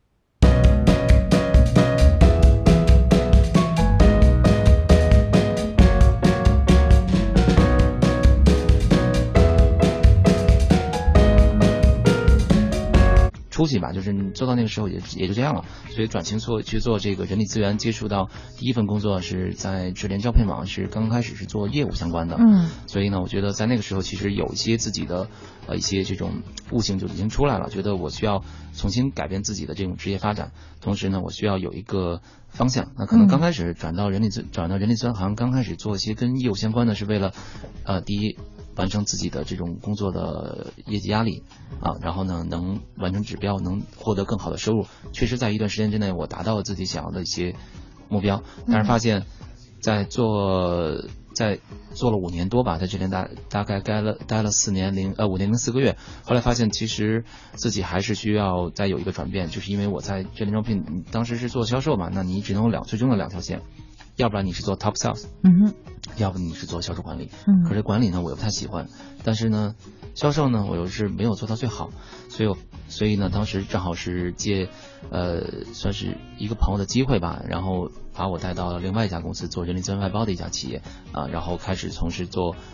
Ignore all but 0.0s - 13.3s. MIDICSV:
0, 0, Header, 1, 4, 480
1, 0, Start_track
1, 0, Key_signature, 5, "major"
1, 0, Tempo, 446761
1, 464, Time_signature, 4, 2, 24, 8
1, 14294, End_track
2, 0, Start_track
2, 0, Title_t, "Upright piano"
2, 0, Program_c, 0, 0
2, 460, Note_on_c, 0, 61, 75
2, 463, Note_on_c, 0, 71, 75
2, 465, Note_on_c, 0, 47, 66
2, 465, Note_on_c, 0, 75, 81
2, 762, Note_off_c, 0, 61, 0
2, 763, Note_off_c, 0, 71, 0
2, 765, Note_off_c, 0, 75, 0
2, 941, Note_on_c, 0, 61, 76
2, 944, Note_on_c, 0, 71, 68
2, 946, Note_on_c, 0, 75, 80
2, 1139, Note_off_c, 0, 47, 0
2, 1242, Note_off_c, 0, 61, 0
2, 1244, Note_off_c, 0, 71, 0
2, 1245, Note_off_c, 0, 75, 0
2, 1425, Note_on_c, 0, 61, 76
2, 1427, Note_on_c, 0, 71, 68
2, 1427, Note_on_c, 0, 75, 80
2, 1724, Note_off_c, 0, 61, 0
2, 1724, Note_off_c, 0, 71, 0
2, 1725, Note_off_c, 0, 75, 0
2, 1904, Note_on_c, 0, 71, 72
2, 1906, Note_on_c, 0, 61, 76
2, 1907, Note_on_c, 0, 75, 92
2, 2203, Note_off_c, 0, 61, 0
2, 2203, Note_off_c, 0, 71, 0
2, 2204, Note_off_c, 0, 75, 0
2, 2377, Note_on_c, 0, 52, 72
2, 2380, Note_on_c, 0, 76, 85
2, 2381, Note_on_c, 0, 59, 78
2, 2382, Note_on_c, 0, 68, 71
2, 2680, Note_off_c, 0, 76, 0
2, 2681, Note_off_c, 0, 59, 0
2, 2681, Note_off_c, 0, 68, 0
2, 2854, Note_on_c, 0, 68, 74
2, 2856, Note_on_c, 0, 59, 78
2, 2863, Note_on_c, 0, 76, 87
2, 3054, Note_off_c, 0, 52, 0
2, 3157, Note_off_c, 0, 68, 0
2, 3158, Note_off_c, 0, 59, 0
2, 3161, Note_off_c, 0, 76, 0
2, 3339, Note_on_c, 0, 76, 86
2, 3340, Note_on_c, 0, 59, 77
2, 3342, Note_on_c, 0, 68, 69
2, 3639, Note_off_c, 0, 59, 0
2, 3639, Note_off_c, 0, 76, 0
2, 3640, Note_off_c, 0, 68, 0
2, 3818, Note_on_c, 0, 85, 62
2, 3830, Note_on_c, 0, 76, 53
2, 4045, Note_off_c, 0, 85, 0
2, 4051, Note_off_c, 0, 76, 0
2, 4056, Note_on_c, 0, 80, 58
2, 4062, Note_on_c, 0, 71, 53
2, 4292, Note_on_c, 0, 59, 82
2, 4296, Note_on_c, 0, 75, 96
2, 4300, Note_on_c, 0, 44, 72
2, 4301, Note_on_c, 0, 68, 71
2, 4512, Note_off_c, 0, 80, 0
2, 4515, Note_off_c, 0, 71, 0
2, 4595, Note_off_c, 0, 59, 0
2, 4597, Note_off_c, 0, 75, 0
2, 4600, Note_off_c, 0, 68, 0
2, 4772, Note_on_c, 0, 75, 93
2, 4773, Note_on_c, 0, 68, 70
2, 4774, Note_on_c, 0, 59, 76
2, 4974, Note_off_c, 0, 44, 0
2, 5075, Note_off_c, 0, 68, 0
2, 5075, Note_off_c, 0, 75, 0
2, 5076, Note_off_c, 0, 59, 0
2, 5258, Note_on_c, 0, 59, 80
2, 5258, Note_on_c, 0, 68, 69
2, 5258, Note_on_c, 0, 75, 89
2, 5557, Note_off_c, 0, 59, 0
2, 5558, Note_off_c, 0, 68, 0
2, 5558, Note_off_c, 0, 75, 0
2, 5722, Note_on_c, 0, 59, 78
2, 5723, Note_on_c, 0, 68, 70
2, 5727, Note_on_c, 0, 75, 88
2, 6029, Note_off_c, 0, 59, 0
2, 6030, Note_off_c, 0, 68, 0
2, 6032, Note_off_c, 0, 75, 0
2, 6206, Note_on_c, 0, 58, 80
2, 6209, Note_on_c, 0, 66, 70
2, 6215, Note_on_c, 0, 73, 85
2, 6512, Note_off_c, 0, 58, 0
2, 6513, Note_off_c, 0, 66, 0
2, 6516, Note_off_c, 0, 73, 0
2, 6687, Note_on_c, 0, 66, 69
2, 6688, Note_on_c, 0, 73, 83
2, 6689, Note_on_c, 0, 58, 76
2, 6992, Note_off_c, 0, 66, 0
2, 6993, Note_off_c, 0, 58, 0
2, 6993, Note_off_c, 0, 73, 0
2, 7166, Note_on_c, 0, 58, 73
2, 7167, Note_on_c, 0, 66, 69
2, 7169, Note_on_c, 0, 73, 83
2, 7472, Note_off_c, 0, 58, 0
2, 7472, Note_off_c, 0, 66, 0
2, 7473, Note_off_c, 0, 73, 0
2, 7654, Note_on_c, 0, 73, 58
2, 7662, Note_on_c, 0, 64, 51
2, 7883, Note_off_c, 0, 73, 0
2, 7887, Note_off_c, 0, 64, 0
2, 7891, Note_on_c, 0, 78, 56
2, 7899, Note_on_c, 0, 70, 51
2, 8128, Note_on_c, 0, 47, 68
2, 8131, Note_on_c, 0, 59, 102
2, 8133, Note_on_c, 0, 63, 94
2, 8137, Note_on_c, 0, 73, 106
2, 8350, Note_off_c, 0, 78, 0
2, 8354, Note_off_c, 0, 70, 0
2, 8435, Note_off_c, 0, 59, 0
2, 8436, Note_off_c, 0, 63, 0
2, 8438, Note_off_c, 0, 73, 0
2, 8619, Note_on_c, 0, 59, 71
2, 8620, Note_on_c, 0, 73, 86
2, 8621, Note_on_c, 0, 63, 66
2, 8810, Note_off_c, 0, 47, 0
2, 8919, Note_off_c, 0, 59, 0
2, 8920, Note_off_c, 0, 63, 0
2, 8920, Note_off_c, 0, 73, 0
2, 9097, Note_on_c, 0, 59, 70
2, 9097, Note_on_c, 0, 63, 66
2, 9099, Note_on_c, 0, 68, 74
2, 9399, Note_off_c, 0, 59, 0
2, 9399, Note_off_c, 0, 63, 0
2, 9400, Note_off_c, 0, 68, 0
2, 9569, Note_on_c, 0, 63, 73
2, 9570, Note_on_c, 0, 73, 84
2, 9571, Note_on_c, 0, 59, 81
2, 9875, Note_off_c, 0, 63, 0
2, 9876, Note_off_c, 0, 59, 0
2, 9876, Note_off_c, 0, 73, 0
2, 10042, Note_on_c, 0, 59, 100
2, 10044, Note_on_c, 0, 52, 63
2, 10049, Note_on_c, 0, 68, 94
2, 10049, Note_on_c, 0, 76, 110
2, 10352, Note_off_c, 0, 59, 0
2, 10355, Note_off_c, 0, 76, 0
2, 10356, Note_off_c, 0, 68, 0
2, 10524, Note_on_c, 0, 76, 84
2, 10525, Note_on_c, 0, 59, 75
2, 10528, Note_on_c, 0, 68, 66
2, 10730, Note_off_c, 0, 52, 0
2, 10834, Note_off_c, 0, 59, 0
2, 10834, Note_off_c, 0, 76, 0
2, 10836, Note_off_c, 0, 68, 0
2, 11006, Note_on_c, 0, 59, 75
2, 11006, Note_on_c, 0, 68, 73
2, 11007, Note_on_c, 0, 76, 83
2, 11315, Note_off_c, 0, 59, 0
2, 11315, Note_off_c, 0, 68, 0
2, 11316, Note_off_c, 0, 76, 0
2, 11497, Note_on_c, 0, 78, 67
2, 11500, Note_on_c, 0, 70, 55
2, 11728, Note_off_c, 0, 78, 0
2, 11729, Note_off_c, 0, 70, 0
2, 11741, Note_on_c, 0, 80, 60
2, 11752, Note_on_c, 0, 71, 50
2, 11978, Note_on_c, 0, 59, 99
2, 11979, Note_on_c, 0, 68, 95
2, 11979, Note_on_c, 0, 75, 110
2, 11983, Note_on_c, 0, 44, 67
2, 12198, Note_off_c, 0, 80, 0
2, 12205, Note_off_c, 0, 71, 0
2, 12282, Note_off_c, 0, 59, 0
2, 12283, Note_off_c, 0, 68, 0
2, 12283, Note_off_c, 0, 75, 0
2, 12466, Note_on_c, 0, 59, 79
2, 12466, Note_on_c, 0, 68, 69
2, 12467, Note_on_c, 0, 75, 91
2, 12661, Note_off_c, 0, 44, 0
2, 12766, Note_off_c, 0, 59, 0
2, 12767, Note_off_c, 0, 68, 0
2, 12767, Note_off_c, 0, 75, 0
2, 12942, Note_on_c, 0, 68, 69
2, 12943, Note_on_c, 0, 70, 85
2, 12944, Note_on_c, 0, 59, 77
2, 13245, Note_off_c, 0, 68, 0
2, 13245, Note_off_c, 0, 70, 0
2, 13246, Note_off_c, 0, 59, 0
2, 13428, Note_on_c, 0, 73, 62
2, 13655, Note_off_c, 0, 73, 0
2, 13662, Note_on_c, 0, 75, 59
2, 13669, Note_on_c, 0, 66, 52
2, 13884, Note_off_c, 0, 66, 0
2, 13895, Note_on_c, 0, 58, 93
2, 13901, Note_on_c, 0, 66, 98
2, 13902, Note_on_c, 0, 73, 110
2, 14121, Note_off_c, 0, 75, 0
2, 14202, Note_off_c, 0, 58, 0
2, 14205, Note_off_c, 0, 66, 0
2, 14206, Note_off_c, 0, 73, 0
2, 14294, End_track
3, 0, Start_track
3, 0, Title_t, "Upright bass"
3, 0, Program_c, 1, 32
3, 463, Note_on_c, 1, 35, 85
3, 701, Note_off_c, 1, 35, 0
3, 701, Note_on_c, 1, 37, 83
3, 875, Note_off_c, 1, 37, 0
3, 946, Note_on_c, 1, 47, 96
3, 1118, Note_off_c, 1, 47, 0
3, 1189, Note_on_c, 1, 30, 83
3, 1360, Note_off_c, 1, 30, 0
3, 1423, Note_on_c, 1, 30, 79
3, 1662, Note_on_c, 1, 47, 87
3, 1678, Note_off_c, 1, 30, 0
3, 2156, Note_on_c, 1, 39, 89
3, 2172, Note_off_c, 1, 47, 0
3, 2323, Note_off_c, 1, 39, 0
3, 2379, Note_on_c, 1, 40, 88
3, 2553, Note_off_c, 1, 40, 0
3, 2616, Note_on_c, 1, 44, 82
3, 2790, Note_off_c, 1, 44, 0
3, 2872, Note_on_c, 1, 52, 100
3, 3040, Note_off_c, 1, 52, 0
3, 3112, Note_on_c, 1, 35, 82
3, 3280, Note_off_c, 1, 35, 0
3, 3345, Note_on_c, 1, 35, 81
3, 3515, Note_off_c, 1, 35, 0
3, 3580, Note_on_c, 1, 52, 93
3, 4069, Note_on_c, 1, 31, 88
3, 4085, Note_off_c, 1, 52, 0
3, 4238, Note_off_c, 1, 31, 0
3, 4303, Note_on_c, 1, 32, 91
3, 4474, Note_off_c, 1, 32, 0
3, 4534, Note_on_c, 1, 35, 87
3, 4708, Note_off_c, 1, 35, 0
3, 4776, Note_on_c, 1, 44, 99
3, 4950, Note_off_c, 1, 44, 0
3, 5023, Note_on_c, 1, 39, 82
3, 5194, Note_off_c, 1, 39, 0
3, 5269, Note_on_c, 1, 39, 94
3, 5437, Note_off_c, 1, 39, 0
3, 5502, Note_on_c, 1, 44, 90
3, 5847, Note_off_c, 1, 44, 0
3, 5992, Note_on_c, 1, 29, 85
3, 6160, Note_off_c, 1, 29, 0
3, 6223, Note_on_c, 1, 30, 92
3, 6394, Note_off_c, 1, 30, 0
3, 6459, Note_on_c, 1, 34, 85
3, 6631, Note_off_c, 1, 34, 0
3, 6710, Note_on_c, 1, 42, 83
3, 6878, Note_off_c, 1, 42, 0
3, 6949, Note_on_c, 1, 37, 91
3, 7118, Note_off_c, 1, 37, 0
3, 7186, Note_on_c, 1, 37, 94
3, 7356, Note_off_c, 1, 37, 0
3, 7419, Note_on_c, 1, 42, 81
3, 7668, Note_on_c, 1, 30, 81
3, 7684, Note_off_c, 1, 42, 0
3, 7837, Note_off_c, 1, 30, 0
3, 7904, Note_on_c, 1, 34, 78
3, 7988, Note_off_c, 1, 34, 0
3, 8140, Note_on_c, 1, 35, 91
3, 8399, Note_off_c, 1, 35, 0
3, 8516, Note_on_c, 1, 35, 71
3, 8683, Note_off_c, 1, 35, 0
3, 8861, Note_on_c, 1, 39, 87
3, 8946, Note_off_c, 1, 39, 0
3, 8992, Note_on_c, 1, 37, 73
3, 9161, Note_off_c, 1, 37, 0
3, 9340, Note_on_c, 1, 35, 73
3, 9426, Note_off_c, 1, 35, 0
3, 9473, Note_on_c, 1, 34, 81
3, 9555, Note_off_c, 1, 34, 0
3, 9585, Note_on_c, 1, 35, 83
3, 9757, Note_off_c, 1, 35, 0
3, 9829, Note_on_c, 1, 34, 83
3, 9999, Note_off_c, 1, 34, 0
3, 10066, Note_on_c, 1, 40, 88
3, 10324, Note_off_c, 1, 40, 0
3, 10422, Note_on_c, 1, 40, 80
3, 10595, Note_off_c, 1, 40, 0
3, 10788, Note_on_c, 1, 44, 78
3, 10872, Note_off_c, 1, 44, 0
3, 10913, Note_on_c, 1, 42, 76
3, 11083, Note_off_c, 1, 42, 0
3, 11268, Note_on_c, 1, 40, 79
3, 11353, Note_off_c, 1, 40, 0
3, 11398, Note_on_c, 1, 39, 75
3, 11566, Note_off_c, 1, 39, 0
3, 11755, Note_on_c, 1, 40, 88
3, 11837, Note_off_c, 1, 40, 0
3, 11889, Note_on_c, 1, 39, 77
3, 11966, Note_off_c, 1, 39, 0
3, 11995, Note_on_c, 1, 32, 87
3, 12251, Note_off_c, 1, 32, 0
3, 12357, Note_on_c, 1, 32, 86
3, 12526, Note_off_c, 1, 32, 0
3, 12722, Note_on_c, 1, 35, 95
3, 12803, Note_off_c, 1, 35, 0
3, 12842, Note_on_c, 1, 34, 80
3, 13009, Note_off_c, 1, 34, 0
3, 13194, Note_on_c, 1, 32, 86
3, 13278, Note_off_c, 1, 32, 0
3, 13316, Note_on_c, 1, 30, 85
3, 13399, Note_off_c, 1, 30, 0
3, 13425, Note_on_c, 1, 32, 84
3, 13512, Note_off_c, 1, 32, 0
3, 13666, Note_on_c, 1, 28, 77
3, 13753, Note_off_c, 1, 28, 0
3, 13787, Note_on_c, 1, 29, 73
3, 13874, Note_off_c, 1, 29, 0
3, 13915, Note_on_c, 1, 30, 97
3, 14173, Note_off_c, 1, 30, 0
3, 14294, End_track
4, 0, Start_track
4, 0, Title_t, "Drums"
4, 456, Note_on_c, 9, 42, 83
4, 457, Note_on_c, 9, 36, 106
4, 466, Note_on_c, 9, 38, 119
4, 563, Note_off_c, 9, 42, 0
4, 565, Note_off_c, 9, 36, 0
4, 573, Note_off_c, 9, 38, 0
4, 684, Note_on_c, 9, 42, 72
4, 695, Note_on_c, 9, 36, 81
4, 792, Note_off_c, 9, 42, 0
4, 802, Note_off_c, 9, 36, 0
4, 935, Note_on_c, 9, 42, 87
4, 940, Note_on_c, 9, 38, 96
4, 1042, Note_off_c, 9, 42, 0
4, 1048, Note_off_c, 9, 38, 0
4, 1167, Note_on_c, 9, 42, 69
4, 1182, Note_on_c, 9, 36, 90
4, 1274, Note_off_c, 9, 42, 0
4, 1290, Note_off_c, 9, 36, 0
4, 1411, Note_on_c, 9, 42, 102
4, 1420, Note_on_c, 9, 38, 96
4, 1518, Note_off_c, 9, 42, 0
4, 1528, Note_off_c, 9, 38, 0
4, 1659, Note_on_c, 9, 36, 84
4, 1664, Note_on_c, 9, 42, 62
4, 1766, Note_off_c, 9, 36, 0
4, 1771, Note_off_c, 9, 42, 0
4, 1782, Note_on_c, 9, 42, 50
4, 1886, Note_off_c, 9, 42, 0
4, 1886, Note_on_c, 9, 42, 86
4, 1894, Note_on_c, 9, 38, 112
4, 1994, Note_off_c, 9, 42, 0
4, 2002, Note_off_c, 9, 38, 0
4, 2129, Note_on_c, 9, 42, 83
4, 2237, Note_off_c, 9, 42, 0
4, 2374, Note_on_c, 9, 42, 91
4, 2378, Note_on_c, 9, 36, 104
4, 2384, Note_on_c, 9, 38, 112
4, 2482, Note_off_c, 9, 42, 0
4, 2485, Note_off_c, 9, 36, 0
4, 2492, Note_off_c, 9, 38, 0
4, 2606, Note_on_c, 9, 42, 65
4, 2614, Note_on_c, 9, 36, 88
4, 2713, Note_off_c, 9, 42, 0
4, 2722, Note_off_c, 9, 36, 0
4, 2861, Note_on_c, 9, 42, 90
4, 2867, Note_on_c, 9, 38, 92
4, 2969, Note_off_c, 9, 42, 0
4, 2974, Note_off_c, 9, 38, 0
4, 3088, Note_on_c, 9, 42, 74
4, 3104, Note_on_c, 9, 36, 85
4, 3195, Note_off_c, 9, 42, 0
4, 3212, Note_off_c, 9, 36, 0
4, 3342, Note_on_c, 9, 42, 102
4, 3351, Note_on_c, 9, 38, 113
4, 3449, Note_off_c, 9, 42, 0
4, 3459, Note_off_c, 9, 38, 0
4, 3580, Note_on_c, 9, 36, 79
4, 3580, Note_on_c, 9, 42, 61
4, 3585, Note_on_c, 9, 38, 33
4, 3687, Note_off_c, 9, 36, 0
4, 3688, Note_off_c, 9, 42, 0
4, 3693, Note_off_c, 9, 38, 0
4, 3693, Note_on_c, 9, 42, 51
4, 3800, Note_off_c, 9, 42, 0
4, 3808, Note_on_c, 9, 42, 74
4, 3816, Note_on_c, 9, 38, 102
4, 3915, Note_off_c, 9, 42, 0
4, 3923, Note_off_c, 9, 38, 0
4, 4045, Note_on_c, 9, 42, 78
4, 4152, Note_off_c, 9, 42, 0
4, 4294, Note_on_c, 9, 42, 88
4, 4298, Note_on_c, 9, 36, 105
4, 4304, Note_on_c, 9, 38, 107
4, 4401, Note_off_c, 9, 42, 0
4, 4405, Note_off_c, 9, 36, 0
4, 4411, Note_off_c, 9, 38, 0
4, 4535, Note_on_c, 9, 36, 83
4, 4535, Note_on_c, 9, 42, 73
4, 4642, Note_off_c, 9, 36, 0
4, 4642, Note_off_c, 9, 42, 0
4, 4783, Note_on_c, 9, 42, 90
4, 4788, Note_on_c, 9, 38, 98
4, 4890, Note_off_c, 9, 42, 0
4, 4896, Note_off_c, 9, 38, 0
4, 5002, Note_on_c, 9, 42, 75
4, 5019, Note_on_c, 9, 36, 99
4, 5110, Note_off_c, 9, 42, 0
4, 5126, Note_off_c, 9, 36, 0
4, 5255, Note_on_c, 9, 42, 102
4, 5265, Note_on_c, 9, 38, 97
4, 5363, Note_off_c, 9, 42, 0
4, 5372, Note_off_c, 9, 38, 0
4, 5378, Note_on_c, 9, 42, 48
4, 5485, Note_off_c, 9, 42, 0
4, 5496, Note_on_c, 9, 36, 88
4, 5499, Note_on_c, 9, 42, 60
4, 5504, Note_on_c, 9, 38, 34
4, 5603, Note_off_c, 9, 36, 0
4, 5607, Note_off_c, 9, 42, 0
4, 5612, Note_off_c, 9, 38, 0
4, 5732, Note_on_c, 9, 42, 79
4, 5740, Note_on_c, 9, 38, 100
4, 5840, Note_off_c, 9, 42, 0
4, 5848, Note_off_c, 9, 38, 0
4, 5982, Note_on_c, 9, 42, 74
4, 6090, Note_off_c, 9, 42, 0
4, 6218, Note_on_c, 9, 36, 109
4, 6226, Note_on_c, 9, 42, 83
4, 6236, Note_on_c, 9, 38, 111
4, 6326, Note_off_c, 9, 36, 0
4, 6333, Note_off_c, 9, 42, 0
4, 6343, Note_off_c, 9, 38, 0
4, 6455, Note_on_c, 9, 42, 69
4, 6456, Note_on_c, 9, 36, 88
4, 6562, Note_off_c, 9, 42, 0
4, 6563, Note_off_c, 9, 36, 0
4, 6709, Note_on_c, 9, 42, 85
4, 6714, Note_on_c, 9, 38, 95
4, 6816, Note_off_c, 9, 42, 0
4, 6822, Note_off_c, 9, 38, 0
4, 6932, Note_on_c, 9, 42, 74
4, 6944, Note_on_c, 9, 36, 85
4, 7039, Note_off_c, 9, 42, 0
4, 7051, Note_off_c, 9, 36, 0
4, 7182, Note_on_c, 9, 42, 100
4, 7191, Note_on_c, 9, 38, 103
4, 7289, Note_off_c, 9, 42, 0
4, 7299, Note_off_c, 9, 38, 0
4, 7420, Note_on_c, 9, 36, 80
4, 7429, Note_on_c, 9, 42, 67
4, 7528, Note_off_c, 9, 36, 0
4, 7537, Note_off_c, 9, 42, 0
4, 7667, Note_on_c, 9, 38, 50
4, 7775, Note_off_c, 9, 38, 0
4, 7906, Note_on_c, 9, 38, 81
4, 8014, Note_off_c, 9, 38, 0
4, 8034, Note_on_c, 9, 38, 89
4, 8139, Note_on_c, 9, 36, 103
4, 8141, Note_off_c, 9, 38, 0
4, 8141, Note_on_c, 9, 42, 76
4, 8152, Note_on_c, 9, 38, 108
4, 8247, Note_off_c, 9, 36, 0
4, 8249, Note_off_c, 9, 42, 0
4, 8259, Note_off_c, 9, 38, 0
4, 8371, Note_on_c, 9, 42, 63
4, 8377, Note_on_c, 9, 36, 82
4, 8479, Note_off_c, 9, 42, 0
4, 8484, Note_off_c, 9, 36, 0
4, 8618, Note_on_c, 9, 42, 83
4, 8624, Note_on_c, 9, 38, 92
4, 8726, Note_off_c, 9, 42, 0
4, 8731, Note_off_c, 9, 38, 0
4, 8845, Note_on_c, 9, 42, 68
4, 8861, Note_on_c, 9, 36, 91
4, 8952, Note_off_c, 9, 42, 0
4, 8968, Note_off_c, 9, 36, 0
4, 9091, Note_on_c, 9, 42, 102
4, 9101, Note_on_c, 9, 38, 101
4, 9199, Note_off_c, 9, 42, 0
4, 9208, Note_off_c, 9, 38, 0
4, 9213, Note_on_c, 9, 42, 44
4, 9321, Note_off_c, 9, 42, 0
4, 9333, Note_on_c, 9, 42, 60
4, 9338, Note_on_c, 9, 36, 82
4, 9338, Note_on_c, 9, 38, 34
4, 9441, Note_off_c, 9, 42, 0
4, 9445, Note_off_c, 9, 36, 0
4, 9446, Note_off_c, 9, 38, 0
4, 9456, Note_on_c, 9, 42, 55
4, 9563, Note_off_c, 9, 42, 0
4, 9569, Note_on_c, 9, 42, 73
4, 9577, Note_on_c, 9, 38, 100
4, 9676, Note_off_c, 9, 42, 0
4, 9684, Note_off_c, 9, 38, 0
4, 9820, Note_on_c, 9, 42, 76
4, 9928, Note_off_c, 9, 42, 0
4, 10060, Note_on_c, 9, 42, 87
4, 10061, Note_on_c, 9, 36, 105
4, 10071, Note_on_c, 9, 38, 110
4, 10168, Note_off_c, 9, 36, 0
4, 10168, Note_off_c, 9, 42, 0
4, 10178, Note_off_c, 9, 38, 0
4, 10296, Note_on_c, 9, 42, 65
4, 10300, Note_on_c, 9, 36, 84
4, 10404, Note_off_c, 9, 42, 0
4, 10407, Note_off_c, 9, 36, 0
4, 10553, Note_on_c, 9, 42, 81
4, 10558, Note_on_c, 9, 38, 90
4, 10660, Note_off_c, 9, 42, 0
4, 10666, Note_off_c, 9, 38, 0
4, 10780, Note_on_c, 9, 42, 71
4, 10789, Note_on_c, 9, 36, 87
4, 10887, Note_off_c, 9, 42, 0
4, 10897, Note_off_c, 9, 36, 0
4, 11024, Note_on_c, 9, 42, 107
4, 11034, Note_on_c, 9, 38, 97
4, 11132, Note_off_c, 9, 42, 0
4, 11141, Note_off_c, 9, 38, 0
4, 11148, Note_on_c, 9, 42, 48
4, 11256, Note_off_c, 9, 42, 0
4, 11265, Note_on_c, 9, 36, 80
4, 11269, Note_on_c, 9, 42, 60
4, 11274, Note_on_c, 9, 38, 32
4, 11373, Note_off_c, 9, 36, 0
4, 11377, Note_off_c, 9, 42, 0
4, 11382, Note_off_c, 9, 38, 0
4, 11386, Note_on_c, 9, 42, 53
4, 11493, Note_off_c, 9, 42, 0
4, 11497, Note_on_c, 9, 42, 83
4, 11506, Note_on_c, 9, 38, 104
4, 11605, Note_off_c, 9, 42, 0
4, 11613, Note_off_c, 9, 38, 0
4, 11743, Note_on_c, 9, 42, 73
4, 11851, Note_off_c, 9, 42, 0
4, 11989, Note_on_c, 9, 36, 104
4, 11994, Note_on_c, 9, 42, 81
4, 12004, Note_on_c, 9, 38, 103
4, 12097, Note_off_c, 9, 36, 0
4, 12102, Note_off_c, 9, 42, 0
4, 12112, Note_off_c, 9, 38, 0
4, 12229, Note_on_c, 9, 36, 80
4, 12235, Note_on_c, 9, 42, 65
4, 12336, Note_off_c, 9, 36, 0
4, 12342, Note_off_c, 9, 42, 0
4, 12482, Note_on_c, 9, 42, 82
4, 12488, Note_on_c, 9, 38, 91
4, 12590, Note_off_c, 9, 42, 0
4, 12595, Note_off_c, 9, 38, 0
4, 12708, Note_on_c, 9, 42, 66
4, 12716, Note_on_c, 9, 36, 86
4, 12816, Note_off_c, 9, 42, 0
4, 12823, Note_off_c, 9, 36, 0
4, 12958, Note_on_c, 9, 42, 103
4, 12967, Note_on_c, 9, 38, 99
4, 13065, Note_off_c, 9, 42, 0
4, 13075, Note_off_c, 9, 38, 0
4, 13192, Note_on_c, 9, 36, 78
4, 13200, Note_on_c, 9, 42, 63
4, 13300, Note_off_c, 9, 36, 0
4, 13307, Note_off_c, 9, 42, 0
4, 13313, Note_on_c, 9, 42, 54
4, 13420, Note_off_c, 9, 42, 0
4, 13428, Note_on_c, 9, 42, 76
4, 13436, Note_on_c, 9, 38, 103
4, 13535, Note_off_c, 9, 42, 0
4, 13543, Note_off_c, 9, 38, 0
4, 13670, Note_on_c, 9, 42, 76
4, 13777, Note_off_c, 9, 42, 0
4, 13908, Note_on_c, 9, 42, 80
4, 13910, Note_on_c, 9, 36, 108
4, 13918, Note_on_c, 9, 38, 115
4, 14015, Note_off_c, 9, 42, 0
4, 14017, Note_off_c, 9, 36, 0
4, 14025, Note_off_c, 9, 38, 0
4, 14145, Note_on_c, 9, 42, 68
4, 14146, Note_on_c, 9, 36, 80
4, 14252, Note_off_c, 9, 42, 0
4, 14253, Note_off_c, 9, 36, 0
4, 14294, End_track
0, 0, End_of_file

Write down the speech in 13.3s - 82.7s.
出息吧，就是你做到那个时候也也就这样了。所以转型做去做这个人力资源，接触到第一份工作是在智联招聘网，是刚开始是做业务相关的。嗯，所以呢，我觉得在那个时候其实有一些自己的呃一些这种悟性就已经出来了，觉得我需要重新改变自己的这种职业发展，同时呢，我需要有一个方向。那可能刚开始转到人力资转到人力资源行，刚开始做一些跟业务相关的，是为了呃第一。完成自己的这种工作的业绩压力啊，然后呢，能完成指标，能获得更好的收入。确实，在一段时间之内，我达到了自己想要的一些目标。但是发现，在做在做了五年多吧，在这边大大概待了待了四年零呃五年零四个月。后来发现，其实自己还是需要再有一个转变，就是因为我在这边招聘，当时是做销售嘛，那你只能有两最终的两条线。要不然你是做 top sales，嗯哼，要不你是做销售管理，嗯，可是管理呢我又不太喜欢，但是呢，销售呢我又是没有做到最好，所以我所以呢当时正好是借，呃算是一个朋友的机会吧，然后把我带到了另外一家公司做人力资源外包的一家企业，啊，然后开始从事做